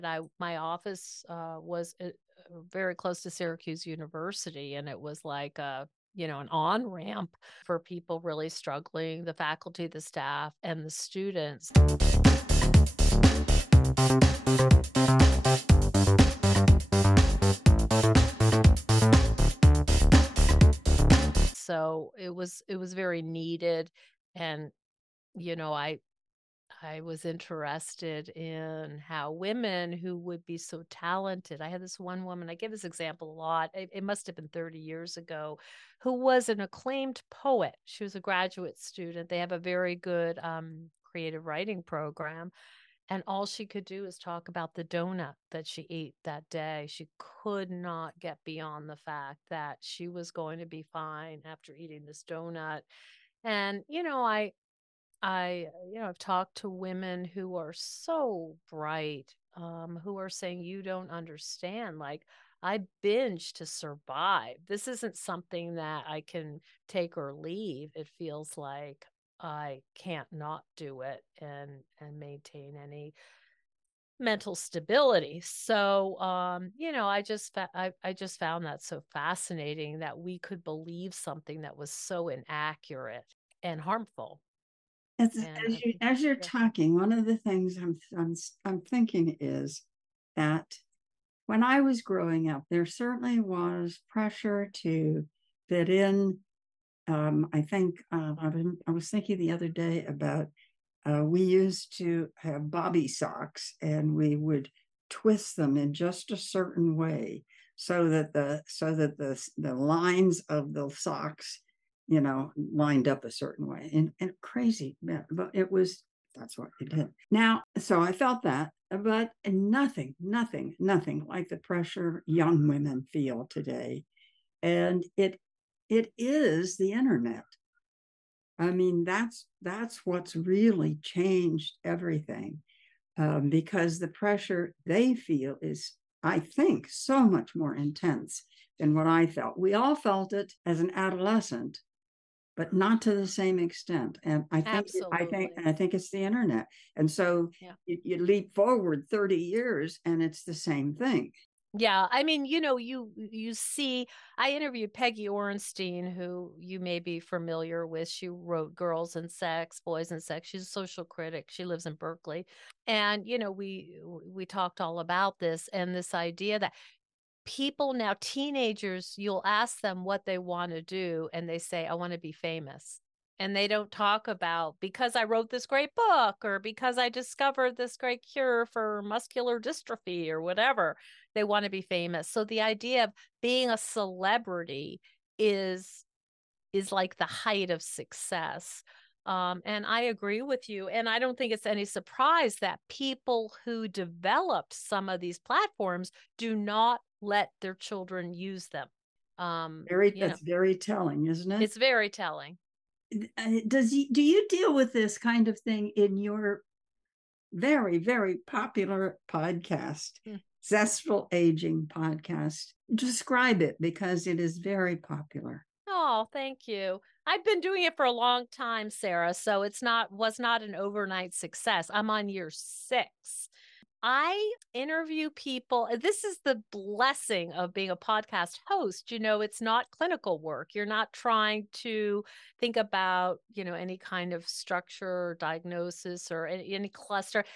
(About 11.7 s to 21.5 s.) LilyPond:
<<
  \new Staff \with { instrumentName = "Analog synth bass" } { \clef bass \time 4/4 \key d \dorian \tempo 4 = 122 d,8 d,,16 d,,16 d,16 r16 d,,16 d,,16 d,16 r16 d,,16 d,,16 d,8 d,,16 r16 | c,8 c16 c16 c,16 r16 c16 c16 c,16 r16 c16 c16 c,8 c16 r16 | g,,8 g,16 g,16 g,,16 r16 g,16 g,16 g,,16 r16 g,16 g,16 g,,8 g,16 r16 | a,,8 a,16 a,16 a,,16 r16 a,16 a,16 a,,16 r16 a,16 a,16 a,,8 d,,16 r16 |
d,8 d,,16 d,,16 d,16 r16 d,,16 d,,16 d,16 r16 d,,16 d,,16 d,8 d,,16 r16 | }
  \new DrumStaff \with { instrumentName = "Drums" } \drummode { \time 4/4 <hh bd>16 hh16 hho16 hh16 <hh bd sn>16 hh16 hho16 <hh ss>16 <hh bd>16 hh16 hho16 hh16 <hh bd sn>16 hh16 hho16 hh16 | <hh bd>16 hh16 hho16 hh16 <hh bd sn>16 hh16 hho16 <hh ss>16 <hh bd>16 hh16 hho16 hh16 <hh bd sn>16 hh16 hho16 hh16 | <hh bd>16 hh16 hho16 hh16 <hh bd sn>16 hh16 hho16 <hh ss>16 <hh bd>16 hh16 hho16 hh16 <hh bd sn>16 hh16 hho16 hh16 | <hh bd>16 hh16 hho16 hh16 <hh bd sn>16 hh16 hho16 <hh ss>16 <hh bd>16 hh16 hho16 hh16 <hh bd sn>16 hh16 hho16 hh16 |
<hh bd>16 hh16 hho16 hh16 <hh bd sn>16 hh16 hho16 <hh ss>16 <hh bd>16 hh16 hho16 hh16 <hh bd sn>16 hh16 hho16 hh16 | }
>>